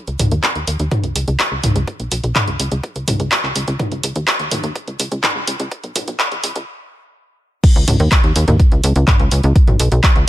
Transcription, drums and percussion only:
0.07 closed hi-hat
0.19 mid tom, open hi-hat
0.31 closed hi-hat
0.43 kick, clap, closed hi-hat
0.55 closed hi-hat
0.67 open hi-hat
0.80 closed hi-hat
0.91 kick, closed hi-hat, mid tom
1.04 closed hi-hat
1.16 open hi-hat
1.28 closed hi-hat
1.39 kick, clap, closed hi-hat
1.64 mid tom, open hi-hat
1.76 closed hi-hat
1.87 kick, closed hi-hat
2.00 closed hi-hat
2.12 open hi-hat
2.24 closed hi-hat
2.35 kick, clap, closed hi-hat, mid tom
2.48 closed hi-hat
2.60 open hi-hat
2.72 closed hi-hat
2.83 kick, closed hi-hat
2.96 closed hi-hat
3.08 mid tom, open hi-hat
3.20 closed hi-hat
3.31 kick, clap, closed hi-hat
3.44 clap
3.56 open hi-hat
3.68 closed hi-hat
3.79 kick, closed hi-hat, mid tom
3.92 closed hi-hat
4.03 open hi-hat
4.16 closed hi-hat
4.27 kick, clap, closed hi-hat
4.39 closed hi-hat
4.51 mid tom, open hi-hat
4.64 closed hi-hat
4.75 kick, closed hi-hat
4.88 closed hi-hat
5.00 open hi-hat
5.12 closed hi-hat
5.23 kick, clap, closed hi-hat, mid tom
5.47 open hi-hat
5.60 closed hi-hat
5.71 kick, closed hi-hat
5.84 closed hi-hat
5.96 mid tom, open hi-hat
6.08 closed hi-hat
6.20 kick, clap, closed hi-hat
6.32 closed hi-hat
6.44 open hi-hat
6.56 closed hi-hat
7.64 kick, closed hi-hat, crash
7.76 closed hi-hat
7.88 mid tom, open hi-hat
8.00 closed hi-hat
8.12 kick, clap, closed hi-hat
8.24 closed hi-hat
8.36 open hi-hat
8.48 closed hi-hat, mid tom
8.60 kick, closed hi-hat
8.72 closed hi-hat
8.84 open hi-hat
8.96 closed hi-hat
9.08 kick, clap, closed hi-hat, mid tom
9.20 closed hi-hat
9.31 open hi-hat
9.44 closed hi-hat
9.56 kick, closed hi-hat
9.68 closed hi-hat, mid tom
9.80 open hi-hat
9.92 closed hi-hat
10.04 kick, clap, closed hi-hat
10.16 closed hi-hat

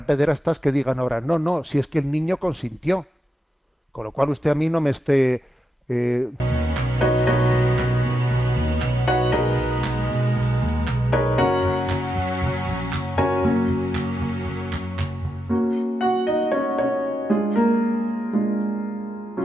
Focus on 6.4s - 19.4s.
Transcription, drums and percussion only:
6.77 clap
7.79 clap
8.82 clap
9.84 clap
10.87 clap
11.89 clap
12.93 clap
13.95 clap
14.73 clap
14.99 clap

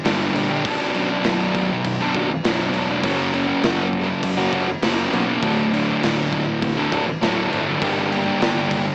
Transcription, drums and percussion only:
0.05 snare, crash
0.36 crash
0.65 kick, crash
0.95 crash
1.24 snare, crash
1.55 kick, crash
1.84 kick, crash
2.14 kick, crash
2.44 snare, crash
2.73 crash
3.03 kick, crash
3.34 crash
3.63 snare, crash
3.93 kick, crash
4.23 kick, crash
4.53 kick, crash
4.83 snare, crash
5.13 crash
5.42 kick, crash
5.73 crash
6.03 snare, crash
6.32 kick, crash
6.62 kick, crash
6.92 kick, crash
7.22 snare, crash
7.53 crash
7.82 kick, crash
8.12 crash
8.42 snare, crash
8.71 kick, crash

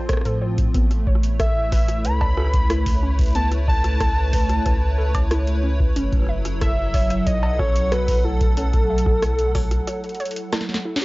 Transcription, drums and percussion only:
0.09 kick, cross-stick, closed hi-hat
0.13 cross-stick
0.17 cross-stick
0.21 cross-stick
0.25 closed hi-hat
0.58 kick, closed hi-hat
0.74 kick, closed hi-hat
0.91 cross-stick, closed hi-hat
1.07 kick
1.15 cross-stick
1.23 closed hi-hat
1.40 kick, cross-stick, closed hi-hat
1.72 kick, cross-stick, open hi-hat
1.89 cross-stick, closed hi-hat
2.05 closed hi-hat
2.21 kick, cowbell
2.37 cross-stick
2.40 cross-stick
2.42 cross-stick
2.44 cross-stick
2.47 cross-stick
2.49 cross-stick
2.51 kick, cross-stick, closed hi-hat
2.70 cross-stick, closed hi-hat
2.86 kick, open hi-hat
3.19 kick, closed hi-hat
3.21 closed hi-hat
3.23 closed hi-hat
3.26 closed hi-hat
3.28 closed hi-hat
3.31 closed hi-hat
3.33 closed hi-hat
3.35 closed hi-hat
3.52 cross-stick, closed hi-hat
3.68 kick
3.84 cross-stick, closed hi-hat
4.00 kick, cross-stick, closed hi-hat
4.33 kick, open hi-hat
4.49 cross-stick, closed hi-hat
4.66 kick, cross-stick, closed hi-hat
5.15 kick, closed hi-hat, cowbell
5.31 cross-stick, closed hi-hat
5.47 closed hi-hat
5.80 kick
5.96 closed hi-hat
6.12 kick, cross-stick, closed hi-hat
6.15 cross-stick
6.17 cross-stick
6.19 cross-stick
6.22 cross-stick
6.24 cross-stick
6.26 cross-stick
6.45 cross-stick, closed hi-hat
6.61 kick, cross-stick, closed hi-hat
6.94 kick, open hi-hat
7.10 cross-stick, closed hi-hat
7.27 kick, closed hi-hat
7.43 cowbell
7.59 kick, cross-stick
7.76 closed hi-hat
7.92 cross-stick, closed hi-hat
8.08 kick, open hi-hat
8.41 kick, closed hi-hat
8.57 closed hi-hat
8.73 kick, cross-stick, closed hi-hat
8.98 closed hi-hat
9.06 kick, cross-stick
9.22 cross-stick, closed hi-hat
9.39 closed hi-hat
9.55 kick, cross-stick, open hi-hat
9.71 cross-stick, closed hi-hat
9.87 cross-stick, closed hi-hat
10.04 closed hi-hat
10.09 closed hi-hat
10.15 closed hi-hat
10.20 closed hi-hat
10.25 closed hi-hat
10.31 closed hi-hat
10.36 closed hi-hat
10.53 cross-stick, snare, closed hi-hat, cowbell
10.61 snare
10.69 snare
10.74 snare
10.77 snare
10.96 snare
11.02 closed hi-hat

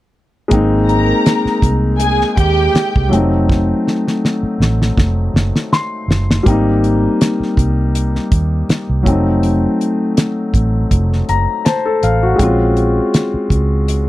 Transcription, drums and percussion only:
0.51 kick, closed hi-hat
0.89 closed hi-hat
1.26 snare, closed hi-hat
1.46 snare
1.62 kick, closed hi-hat
2.00 closed hi-hat
2.21 snare
2.37 kick, closed hi-hat
2.75 snare, closed hi-hat
2.96 kick
3.13 closed hi-hat
3.49 kick, snare
3.87 snare
4.08 snare
4.25 snare
4.62 snare
4.82 snare
4.97 kick, snare
5.36 snare
5.56 snare
5.73 snare
6.11 snare
6.31 snare
6.46 kick, closed hi-hat
6.84 closed hi-hat
7.21 snare, closed hi-hat
7.43 snare
7.57 kick, closed hi-hat
7.95 closed hi-hat
8.15 snare
8.32 kick, closed hi-hat
8.69 snare, closed hi-hat
9.06 kick, closed hi-hat
9.43 closed hi-hat
9.81 closed hi-hat
10.17 snare, closed hi-hat
10.54 kick, closed hi-hat
10.91 kick, closed hi-hat
11.13 snare
11.29 closed hi-hat
11.66 snare, closed hi-hat
12.03 closed hi-hat
12.39 kick, closed hi-hat
12.77 closed hi-hat
13.14 snare, closed hi-hat
13.50 kick, closed hi-hat
13.88 closed hi-hat

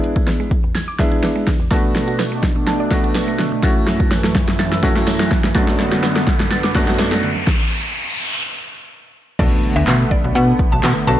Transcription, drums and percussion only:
0.04 closed hi-hat
0.16 kick
0.27 snare, closed hi-hat
0.51 kick, closed hi-hat
0.75 snare, closed hi-hat
0.99 kick, snare, closed hi-hat
1.23 snare, closed hi-hat
1.47 kick, snare, open hi-hat
1.71 kick, snare, closed hi-hat
1.95 snare, closed hi-hat
2.19 snare, closed hi-hat, tambourine
2.43 kick, snare, closed hi-hat
2.67 snare, closed hi-hat
2.91 kick, snare, closed hi-hat
3.15 snare, closed hi-hat, tambourine
3.39 snare, closed hi-hat
3.63 kick, snare, closed hi-hat
3.87 snare, closed hi-hat
4.00 kick
4.11 snare, closed hi-hat, tambourine
4.24 snare
4.35 kick, snare, closed hi-hat
4.48 snare
4.60 snare, closed hi-hat
4.72 snare
4.83 kick, snare, closed hi-hat
4.96 snare
5.07 snare, closed hi-hat, tambourine
5.20 snare
5.31 kick, snare, closed hi-hat
5.44 snare
5.55 kick, snare, closed hi-hat
5.68 snare
5.79 snare, closed hi-hat
5.92 snare
6.03 snare, closed hi-hat, tambourine
6.16 snare
6.27 kick, snare, closed hi-hat
6.40 snare
6.51 snare, closed hi-hat
6.64 snare
6.75 kick, snare, closed hi-hat
6.88 snare
6.99 snare, closed hi-hat, tambourine
7.12 snare
7.23 closed hi-hat
7.47 kick, snare
9.39 kick, closed hi-hat, crash
9.64 closed hi-hat
9.87 snare, clap, closed hi-hat, tambourine
10.11 kick, closed hi-hat
10.35 closed hi-hat
10.59 kick, closed hi-hat
10.83 snare, clap, closed hi-hat, tambourine
11.08 closed hi-hat

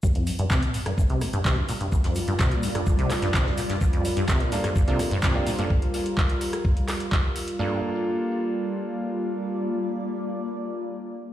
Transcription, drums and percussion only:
0.03 kick, shaker
0.15 closed hi-hat
0.27 open hi-hat, shaker
0.39 closed hi-hat
0.50 kick, snare, clap, shaker
0.62 closed hi-hat
0.74 snare, open hi-hat, shaker
0.86 cross-stick, snare, closed hi-hat
0.98 kick, shaker
1.10 closed hi-hat
1.21 cross-stick, open hi-hat, shaker
1.33 closed hi-hat
1.45 kick, snare, clap, shaker
1.69 open hi-hat, shaker
1.81 closed hi-hat
1.92 kick, shaker
2.04 snare, closed hi-hat
2.15 open hi-hat, shaker
2.28 closed hi-hat
2.39 kick, snare, clap, shaker
2.51 closed hi-hat
2.63 open hi-hat, shaker
2.75 cross-stick, closed hi-hat
2.86 kick, shaker
2.99 closed hi-hat
3.10 cross-stick, clap, open hi-hat, shaker
3.22 snare, closed hi-hat
3.33 kick, snare, clap, shaker
3.47 snare
3.58 open hi-hat, shaker
3.70 snare, closed hi-hat
3.81 kick, shaker
3.93 closed hi-hat
4.05 open hi-hat, shaker
4.17 closed hi-hat
4.28 kick, snare, clap, shaker
4.40 closed hi-hat
4.51 snare, open hi-hat, shaker
4.64 cross-stick, snare, closed hi-hat
4.76 kick, shaker
4.88 closed hi-hat
4.99 cross-stick, open hi-hat, shaker
5.11 closed hi-hat
5.22 kick, snare, clap, shaker
5.47 open hi-hat, shaker
5.59 closed hi-hat
5.70 kick
5.82 closed hi-hat
5.94 open hi-hat
6.06 closed hi-hat
6.17 kick, clap
6.30 closed hi-hat
6.41 open hi-hat
6.53 cross-stick, closed hi-hat
6.65 kick
6.77 closed hi-hat
6.88 cross-stick, clap, open hi-hat
7.00 closed hi-hat
7.12 kick, clap
7.36 open hi-hat
7.48 closed hi-hat

